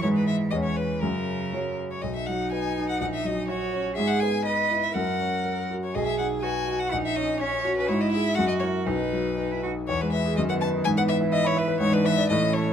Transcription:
<<
  \new Staff \with { instrumentName = "Violin" } { \time 2/4 \key b \major \tempo 4 = 123 cis''16 b'16 e''8 dis''16 cis''16 b'8 | ais'4. r16 cis''16 | dis''16 e''16 fis''8 gis''8. fis''16 | fis''16 e''16 dis''8 cis''8. r16 |
e''16 fis''16 gis''8 dis''8. e''16 | fis''4. r16 cis''16 | dis''16 e''16 fis''8 gis''8. fis''16 | fis''16 e''16 dis''8 cis''8. b'16 |
cis''16 dis''16 e''8 fis''16 dis''16 cis''8 | b'4. r8 | \key e \major cis''16 b'16 e''8 dis''16 fis''16 a''8 | gis''16 fis''16 e''8 dis''16 cis''16 b'8 |
cis''16 b'16 e''8 dis''8 cis''8 | }
  \new Staff \with { instrumentName = "Cello" } { \time 2/4 \key b \major e2 | cis4. r8 | dis'2~ | dis'4 fis'4 |
gis'4 b'4 | ais'4. r8 | gis'4 fis'4 | dis'4 cis'4 |
e'4 fis'4 | dis'4 dis'16 e'16 fis'8 | \key e \major e4 dis4 | e2 |
e4 e4 | }
  \new Staff \with { instrumentName = "Grand piano" } { \time 2/4 \key b \major <gis, gis dis' b'>4 <e, gis cis' cis''>4 | fis,4 <fis cis' cis''>4 | b,,8 fis8 b'8 dis'8 | ais,,8 fis8 cis''8 cis'8 |
gis,8 b8 b'8 e'8 | fis,8 cis'8 ais'8 fis'8 | b,,8 dis'8 b'8 fis'8 | ais,,8 cis'8 cis''8 fis'8 |
gis,8 <e' gis'>8 fis,8 <e' ais'>8 | b,,8 fis8 b'8 dis'8 | \key e \major e,16 gis16 b'16 gis'16 fis,16 b16 b'16 dis'16 | gis,16 b16 b'16 e'16 e''16 b''16 e''16 b'16 |
gis,16 d'16 b'16 d''16 a,16 cis'16 a'16 cis''16 | }
>>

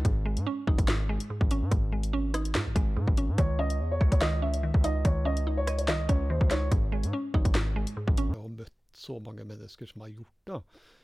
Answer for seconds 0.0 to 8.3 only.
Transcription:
<<
  \new Staff \with { instrumentName = "Grand piano" } { \time 4/4 \key gis \phrygian \tempo 4 = 144 r1 | r1 | cis''8 dis''8. cis''8 cis''16 dis''8 e''4 dis''8 | cis''8 dis''8. cis''8 cis''16 dis''8 cis''8 bis'8 cis''8 |
r1 | }
  \new Staff \with { instrumentName = "Synth pluck" } { \clef bass \time 4/4 \key gis \phrygian gis,8 gis8 cis'8 dis'8 gis,8 gis8 gis,8 cis'8 | gis,8 gis8 cis'8 dis'8 gis,8 gis8 gis,8 cis'8 | dis8 cis'4 cis''8 dis8 cis'8 dis8 dis'8 | dis8 cis'8 dis'8 dis''8 dis8 cis'8 dis8 dis'8 |
gis,8 gis8 cis'8 dis'8 gis,8 gis8 gis,8 cis'8 | }
  \new Staff \with { instrumentName = "808-style bass" } { \clef bass \time 4/4 \key gis \phrygian gis,,8. gis,16 r8 gis,,16 gis,,4 r8 gis,,8 gis,16 | gis,,2 gis,16 gis,,16 gis,,8 gis,16 gis,,8 gis,16 | cis,4 e,8 cis,16 cis,4. cis,8. | cis,2 bis,,16 cis,16 cis,8 dis,16 cis,8. |
gis,,8. gis,16 r8 gis,,16 gis,,4 r8 gis,,8 gis,16 | }
  \new DrumStaff \with { instrumentName = "Drums" } \drummode { \time 4/4 <hh bd>8. hh16 r8 bd16 <hh bd>16 <hh sn>8. hh16 r16 bd16 hh8 | <hh bd>8. hh16 r8 <hh ss>16 hh16 <hh sn>8 <hh bd>8 r16 bd16 hh8 | <hh bd>8. hh16 r8 bd16 <hh bd>16 <hh sn>8. hh16 r16 bd16 hh8 | <hh bd>8. hh16 r8 <hh ss>16 hh16 <hh sn>8 <hh bd>8 r16 bd16 <hh sn>8 |
<hh bd>8. hh16 r8 bd16 <hh bd>16 <hh sn>8. hh16 r16 bd16 hh8 | }
>>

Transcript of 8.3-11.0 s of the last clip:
og møtt så mange mennesker som har gjort det,